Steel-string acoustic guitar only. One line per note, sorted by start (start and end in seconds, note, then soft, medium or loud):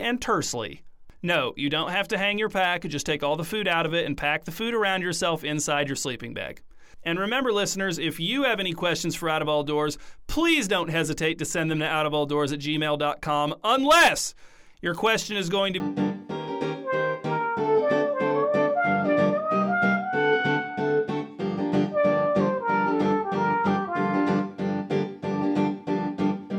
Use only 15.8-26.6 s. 15.96 16.08 G2 medium
15.96 16.08 D3 medium
15.96 16.08 F3 medium
15.96 16.08 A#3 medium
15.96 16.09 D4 medium
15.96 16.08 G4 medium
16.29 16.47 D#3 medium
16.29 16.47 A#3 medium
16.29 16.48 C#4 medium
16.29 16.47 G4 medium
16.29 16.46 A#4 medium
16.48 16.60 C#4 soft
16.48 16.60 G4 soft
16.48 16.61 A#4 medium
16.61 16.72 D#3 medium
16.61 16.72 A#3 medium
16.61 16.72 C#4 medium
16.61 16.72 G4 medium
16.61 16.72 A#4 loud
16.92 17.12 D#3 medium
16.92 17.13 A#3 medium
16.92 17.13 C#4 medium
16.92 17.13 G4 medium
16.92 17.13 A#4 medium
17.24 17.35 D#3 medium
17.24 17.35 A#3 medium
17.24 17.35 C#4 medium
17.24 17.36 G4 medium
17.24 17.36 A#4 medium
17.57 17.75 D3 medium
17.57 17.75 A3 medium
17.57 17.75 C4 medium
17.57 17.75 F#4 medium
17.57 17.73 A4 medium
17.75 17.89 C4 soft
17.75 17.89 F#4 medium
17.75 17.88 A4 medium
17.90 18.00 D3 medium
17.90 18.00 A3 medium
17.90 18.01 C4 medium
17.90 18.01 F#4 medium
17.90 18.01 A4 loud
18.20 18.40 D3 medium
18.20 18.40 A3 medium
18.20 18.40 C4 medium
18.20 18.41 F#4 medium
18.20 18.41 A4 medium
18.54 18.64 D3 medium
18.54 18.64 A3 medium
18.54 18.64 C4 medium
18.54 18.64 F#4 medium
18.54 18.65 A4 loud
18.84 19.03 G2 medium
18.84 19.03 D3 medium
18.84 19.03 F3 medium
18.84 19.03 A#3 medium
18.84 19.03 D4 medium
18.84 19.03 G4 medium
19.04 19.16 F3 soft
19.04 19.17 A#3 soft
19.04 19.17 D4 soft
19.04 19.17 G4 medium
19.17 19.28 G2 medium
19.17 19.28 D3 loud
19.17 19.28 F3 medium
19.17 19.28 A#3 medium
19.17 19.28 D4 loud
19.17 19.28 G4 medium
19.51 19.69 C3 medium
19.51 19.70 G3 medium
19.51 19.70 A#3 medium
19.51 19.70 D#4 medium
19.51 19.70 G4 medium
19.82 19.92 C3 medium
19.82 19.92 G3 medium
19.82 19.92 A#3 medium
19.82 19.92 D#4 medium
19.82 19.92 G4 medium
20.13 20.31 D3 medium
20.13 20.31 A3 medium
20.13 20.31 C4 medium
20.13 20.31 F#4 medium
20.13 20.30 A4 medium
20.32 20.44 C4 soft
20.32 20.44 F#4 medium
20.32 20.44 A4 medium
20.45 20.55 D3 medium
20.45 20.55 A3 medium
20.45 20.56 C4 medium
20.45 20.56 F#4 medium
20.45 20.56 A4 loud
20.77 20.97 D3 medium
20.77 20.97 A3 medium
20.77 20.97 C4 medium
20.77 20.97 F#4 medium
20.77 20.97 A4 medium
21.08 21.19 D3 medium
21.08 21.19 A3 medium
21.08 21.19 C4 medium
21.08 21.19 F#4 medium
21.08 21.19 A4 medium
21.39 21.58 G2 medium
21.39 21.58 D3 medium
21.39 21.58 F3 medium
21.39 21.58 A#3 medium
21.39 21.57 D4 medium
21.39 21.56 G4 medium
21.57 21.72 F3 soft
21.57 21.72 A#3 medium
21.57 21.71 D4 medium
21.57 21.71 G4 medium
21.72 21.83 G2 medium
21.72 21.83 D3 medium
21.72 21.83 F3 medium
21.72 21.83 A#3 medium
21.72 21.84 D4 medium
21.72 21.84 G4 loud
22.03 22.23 G2 medium
22.03 22.24 D3 medium
22.03 22.24 F3 medium
22.03 22.24 A#3 medium
22.03 22.24 D4 medium
22.03 22.24 G4 medium
22.35 22.46 G2 medium
22.35 22.47 D3 medium
22.35 22.46 F3 medium
22.35 22.47 A#3 medium
22.35 22.47 D4 medium
22.35 22.47 G4 medium
22.68 22.86 G2 medium
22.68 22.86 D3 medium
22.68 22.87 F3 medium
22.68 22.87 A#3 medium
22.68 22.86 D4 medium
22.68 22.85 G4 medium
22.86 22.99 F3 soft
22.86 22.99 A#3 medium
22.86 22.99 D4 medium
22.86 22.99 G4 medium
22.99 23.10 G2 medium
22.99 23.10 D3 medium
22.99 23.10 F3 medium
22.99 23.11 A#3 medium
22.99 23.11 D4 medium
22.99 23.11 G4 loud
23.31 23.51 G2 medium
23.31 23.51 D3 medium
23.31 23.51 F3 medium
23.31 23.51 A#3 medium
23.31 23.52 D4 medium
23.31 23.52 G4 medium
23.64 23.74 G2 medium
23.64 23.75 D3 medium
23.64 23.75 F3 medium
23.64 23.75 A#3 medium
23.64 23.75 D4 medium
23.64 23.76 G4 loud
23.95 24.13 G2 medium
23.95 24.13 D3 medium
23.95 24.14 F3 medium
23.95 24.13 A#3 medium
23.95 24.13 D4 medium
23.95 24.12 G4 medium
24.13 24.26 F3 soft
24.13 24.26 A#3 medium
24.13 24.26 D4 medium
24.13 24.27 G4 medium
24.26 24.38 G2 medium
24.26 24.38 D3 medium
24.26 24.38 F3 medium
24.26 24.38 A#3 loud
24.26 24.38 D4 loud
24.26 24.38 G4 loud
24.58 24.78 G2 medium
24.58 24.78 D3 medium
24.58 24.79 F3 medium
24.58 24.79 A#3 medium
24.58 24.79 D4 medium
24.58 24.79 G4 medium
24.90 25.01 G2 medium
24.90 25.01 D3 medium
24.90 25.02 F3 medium
24.90 25.02 A#3 medium
24.90 25.02 D4 medium
24.90 25.02 G4 medium
25.22 25.41 G2 medium
25.22 25.41 D3 medium
25.22 25.41 F3 medium
25.22 25.41 A#3 medium
25.22 25.41 D4 medium
25.22 25.40 G4 medium
25.41 25.55 F3 soft
25.41 25.55 A#3 medium
25.41 25.55 D4 medium
25.41 25.54 G4 medium
25.55 25.66 G2 loud
25.55 25.66 D3 medium
25.55 25.66 F3 medium
25.55 25.66 A#3 loud
25.55 25.66 D4 loud
25.55 25.67 G4 loud
25.87 26.06 G2 medium
25.87 26.06 D3 medium
25.87 26.06 F3 medium
25.87 26.07 A#3 medium
25.87 26.07 D4 medium
25.87 26.07 G4 medium
26.18 26.29 G2 medium
26.18 26.29 D3 medium
26.18 26.29 F3 medium
26.18 26.30 A#3 medium
26.18 26.30 D4 medium
26.18 26.30 G4 medium
26.50 26.59 C3 medium
26.50 26.59 G3 medium
26.50 26.59 A#3 medium
26.50 26.59 D#4 medium
26.50 26.59 G4 medium